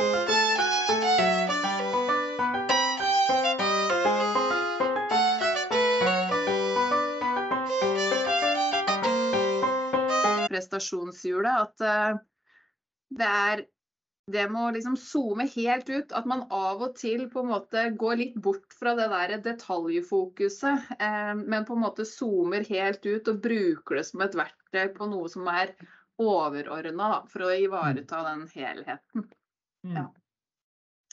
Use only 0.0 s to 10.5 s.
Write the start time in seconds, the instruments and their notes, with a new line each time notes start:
Already playing: grand piano G#3, violin C5
0.00 grand piano G#4 G#5
0.13 grand piano F4 F5 F6
0.28 grand piano A3 A4 A5, violin A5
0.58 grand piano F#4 F#5 F#6, violin G#5
0.89 grand piano A3 A4 A5
1.04 violin F#5
1.18 grand piano F#3 F#4 F#5, violin E5
1.49 grand piano D4 D5 D6, violin D5
1.63 grand piano G3 G4 G5
1.79 violin B4
1.93 grand piano B3 B4 B5
2.08 grand piano D4 D5 D6
2.39 grand piano B3 B4 B5
2.54 grand piano G4 G5 G6
2.69 grand piano C4 C5 G5, violin B5
2.99 grand piano G4 G5 G6, violin G5
3.29 grand piano C4 C5 C6
3.44 violin F5
3.59 grand piano G3 G4 G5, violin D#5
3.90 grand piano F4 F5 F6, violin C5
4.05 grand piano G#3 G#4 G#5
4.20 violin G#4
4.35 grand piano C4 C5 C6
4.50 grand piano F4 F5 F6
4.80 grand piano C4 C5 C6
4.96 grand piano G#4 G#5 G#6
5.11 grand piano A3 A4 A5, violin F#5
5.41 grand piano F#4 F#5 F#6, violin E5
5.56 violin D5
5.70 grand piano A3 A4 A5, violin B4
6.01 grand piano F#3 F#4 F#5
6.06 violin C#5
6.31 grand piano D4 D5 D6, violin B4
6.47 grand piano G3 G4 G5
6.76 grand piano B3 B4 B5
6.91 grand piano D4 D5 D6
7.21 grand piano B3 B4 B5
7.36 grand piano G4 G5 G6
7.51 grand piano C4 C5 C6
7.67 violin C5
7.81 grand piano G3 G4 G5
7.98 violin D5
8.11 grand piano C4 C5 C6
8.27 grand piano G4 G5 G6, violin F5
8.42 grand piano D4 D5 D6
8.57 violin G5
8.72 grand piano G4 G5 G6, violin F5
8.87 grand piano G3 G4 G5, violin D#5
9.02 grand piano A#3 A#4 A#5, violin C5
9.33 grand piano G3 G4 G5
9.62 grand piano C4 C5 C6
9.93 grand piano C4 C5 C6
10.09 violin D#5
10.24 grand piano G#3 G#4 G#5
10.39 violin F5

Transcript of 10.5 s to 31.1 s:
prestasjonshjulet. At eh, det er det må liksom zoome helt ut. At man av og til på en måte går litt bort fra det der detaljfokuset. Eh, men på en måte zoomer helt ut og bruker det som et verktøy på noe som er overordna for å ivareta den helheten. Mm. Ja.